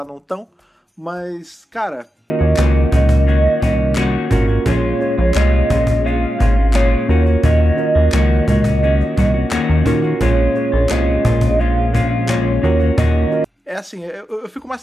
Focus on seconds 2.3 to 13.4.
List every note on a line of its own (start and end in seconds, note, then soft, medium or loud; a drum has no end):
2.30 2.40 A#3 medium
2.30 4.30 C#4 medium
2.30 4.31 F4 medium
2.30 4.31 F#4 medium
2.30 4.32 A#4 medium
2.30 2.89 D#5 loud
2.39 2.54 D#2 medium
2.39 2.56 A#3 soft
2.39 2.57 C#4 soft
2.39 2.57 F#4 medium
2.57 2.86 C#2 medium
2.57 2.90 D#3 medium
2.57 2.91 A#3 medium
2.57 2.92 C#4 medium
2.57 2.92 F#4 medium
2.57 cajon slap loud
2.57 clap medium
2.91 3.48 C#2 loud
2.91 3.25 D#3 medium
2.91 3.26 A#3 medium
2.91 3.26 C#4 medium
2.91 3.27 F#4 medium
2.91 4.28 D#5 loud
2.91 cajon bass loud
3.09 cajon bass medium
3.26 3.59 D#3 medium
3.26 3.60 A#3 medium
3.26 3.61 C#4 medium
3.26 3.62 F#4 medium
3.26 cajon slap medium
3.60 4.18 C2 medium
3.60 3.94 D#3 medium
3.60 3.95 A#3 medium
3.60 3.95 C#4 medium
3.60 3.96 F#4 medium
3.60 cajon bass medium
3.95 4.29 D#3 medium
3.95 4.30 A#3 medium
3.95 4.30 C#4 medium
3.95 4.31 F#4 loud
3.95 cajon slap loud
3.95 clap medium
4.30 4.59 G#1 medium
4.30 4.48 D#3 medium
4.30 4.48 A#3 medium
4.30 4.60 C#4 medium
4.30 4.48 C#4 medium
4.30 4.61 F4 medium
4.30 4.61 F#4 medium
4.30 4.46 F#4 medium
4.30 4.62 A#4 loud
4.30 cajon bass medium
4.47 4.65 A#3 soft
4.47 4.66 C#4 medium
4.47 4.65 F#4 medium
4.47 cajon slap soft
4.65 4.94 A#1 loud
4.65 5.18 A#2 medium
4.65 5.18 G#3 medium
4.65 4.95 C#4 medium
4.65 5.18 C#4 medium
4.65 4.95 F4 medium
4.65 5.16 F4 medium
4.65 4.96 G#4 medium
4.65 4.96 C#5 medium
4.65 5.38 C#5 medium
4.65 cajon bass loud
4.99 6.19 C#4 medium
4.99 6.20 F4 medium
4.99 6.20 G#4 medium
4.99 6.21 C#5 medium
4.99 cajon slap soft
5.17 5.32 A#1 loud
5.17 5.35 G#3 soft
5.17 5.35 C#4 soft
5.17 5.35 F4 medium
5.34 5.63 C2 medium
5.34 5.68 A#2 medium
5.34 5.69 G#3 medium
5.34 5.70 C#4 medium
5.34 5.71 F4 medium
5.34 6.08 D#5 loud
5.34 cajon slap loud
5.34 clap medium
5.69 6.26 A#1 loud
5.69 6.03 A#2 medium
5.69 6.03 G#3 medium
5.69 6.05 C#4 medium
5.69 6.05 F4 medium
5.69 cajon bass loud
5.87 cajon bass medium
6.04 6.37 A#2 medium
6.04 6.39 G#3 medium
6.04 6.39 C#4 medium
6.04 6.40 F4 medium
6.04 6.77 F5 loud
6.04 cajon slap medium
6.39 6.95 G#1 medium
6.39 6.56 A#2 medium
6.39 6.57 G#3 medium
6.39 6.57 C#4 medium
6.39 6.55 F4 medium
6.39 cajon bass medium
6.56 6.73 G#3 soft
6.56 6.74 C#4 soft
6.56 6.74 F4 soft
6.73 7.09 A#2 medium
6.73 7.09 G#3 medium
6.73 7.09 C#4 medium
6.73 7.10 F4 medium
6.73 7.44 C#5 loud
6.73 cajon slap loud
6.73 clap medium
7.07 7.37 D#2 medium
7.07 7.26 D#3 medium
7.07 7.26 A#3 medium
7.07 7.68 C#4 medium
7.07 7.26 C#4 medium
7.07 7.68 F4 medium
7.07 7.69 F#4 medium
7.07 7.25 F#4 medium
7.07 7.69 A#4 medium
7.07 cajon slap soft
7.26 7.43 A#3 medium
7.26 7.43 C#4 soft
7.26 7.43 F#4 medium
7.26 cajon slap soft
7.43 7.71 D#2 loud
7.43 7.95 D#3 medium
7.43 7.96 A#3 medium
7.43 7.95 C#4 medium
7.43 7.94 F#4 medium
7.43 8.44 D#5 loud
7.43 cajon bass loud
7.76 8.97 C#4 medium
7.76 8.97 F4 medium
7.76 8.97 F#4 medium
7.76 8.98 A#4 medium
7.76 cajon slap soft
7.95 8.09 D#2 loud
7.95 8.12 A#3 soft
7.95 8.13 C#4 soft
7.95 8.12 F#4 medium
8.12 8.41 C#2 loud
8.12 8.46 D#3 medium
8.12 8.47 A#3 medium
8.12 8.48 C#4 medium
8.12 8.48 F#4 medium
8.12 cajon slap loud
8.12 clap medium
8.47 9.03 C#2 medium
8.47 8.65 D#3 medium
8.47 8.65 A#3 medium
8.47 8.65 C#4 medium
8.47 8.64 F#4 medium
8.47 9.83 D#5 medium
8.47 cajon bass loud
8.64 8.82 A#3 soft
8.64 8.83 C#4 medium
8.64 8.82 F#4 medium
8.64 cajon bass loud
8.82 9.15 D#3 medium
8.82 9.16 A#3 medium
8.82 9.17 C#4 medium
8.82 9.18 F#4 medium
8.82 cajon slap medium
9.01 cajon slap soft
9.16 9.45 C2 loud
9.16 9.34 D#3 medium
9.16 9.34 A#3 medium
9.16 9.34 C#4 medium
9.16 9.33 F#4 medium
9.16 cajon bass medium
9.34 9.51 A#3 soft
9.34 9.51 C#4 medium
9.34 9.51 F#4 medium
9.51 9.59 D#2 soft
9.51 9.84 D#3 medium
9.51 9.85 A#3 medium
9.51 9.86 C#4 medium
9.51 9.86 F#4 loud
9.51 cajon slap loud
9.51 clap medium
9.69 9.83 D#2 medium
9.85 10.03 D#3 medium
9.85 10.14 D#3 medium
9.85 10.03 A#3 medium
9.85 10.15 C#4 medium
9.85 10.02 C#4 medium
9.85 10.16 F4 medium
9.85 10.16 F#4 medium
9.85 10.01 F#4 medium
9.85 10.16 A#4 loud
9.85 cajon bass medium
10.02 10.21 A#3 soft
10.02 10.21 C#4 medium
10.02 10.20 F#4 medium
10.02 cajon slap soft
10.19 10.48 A#1 loud
10.19 10.73 A#2 medium
10.19 10.73 G#3 medium
10.19 10.50 C#4 medium
10.19 10.72 C#4 medium
10.19 10.50 F4 medium
10.19 10.71 F4 medium
10.19 10.51 G#4 medium
10.19 10.51 C#5 medium
10.19 10.92 C#5 medium
10.19 cajon bass loud
10.54 11.74 C#4 medium
10.54 11.75 F4 medium
10.54 11.75 G#4 medium
10.54 11.75 C#5 medium
10.54 cajon slap soft
10.72 10.87 A#1 medium
10.72 10.88 G#3 soft
10.72 10.89 C#4 soft
10.72 10.89 F4 medium
10.89 11.18 C2 medium
10.89 11.22 A#2 medium
10.89 11.23 G#3 medium
10.89 11.24 C#4 medium
10.89 11.25 F4 medium
10.89 11.61 D#5 loud
10.89 cajon slap loud
10.89 clap medium
11.23 12.59 A#1 loud
11.23 11.57 A#2 medium
11.23 11.58 G#3 medium
11.23 11.59 C#4 medium
11.23 11.60 F4 medium
11.23 cajon bass loud
11.41 cajon bass medium
11.58 11.91 A#2 medium
11.58 11.92 G#3 medium
11.58 11.93 C#4 medium
11.58 11.94 F4 medium
11.58 12.30 F5 loud
11.58 cajon slap medium
11.92 12.27 A#2 medium
11.92 12.27 G#3 medium
11.92 12.28 C#4 medium
11.92 12.28 F4 medium
11.92 cajon bass medium
12.28 12.63 A#2 medium
12.28 12.63 G#3 medium
12.28 12.63 C#4 medium
12.28 12.64 F4 medium
12.28 12.97 C#5 loud
12.28 cajon slap loud
12.28 clap medium
12.62 12.91 D#2 loud
12.62 12.80 D#3 medium
12.62 12.80 A#3 medium
12.62 13.23 C#4 medium
12.62 12.80 C#4 medium
12.62 13.23 F4 medium
12.62 13.23 F#4 medium
12.62 12.78 F#4 medium
12.62 13.24 A#4 medium
12.62 cajon slap soft
12.79 12.97 A#3 soft
12.79 12.98 C#4 soft
12.79 12.97 F#4 medium
12.79 cajon slap soft
12.98 13.26 D#2 loud
12.98 13.44 D#3 medium
12.98 13.44 A#3 medium
12.98 13.44 C#4 medium
12.98 13.44 F#4 medium
12.98 13.44 D#5 loud
12.98 cajon bass loud
13.31 13.44 C#4 medium
13.31 13.44 F4 medium
13.31 13.44 F#4 medium
13.31 13.44 A#4 medium
13.31 cajon slap soft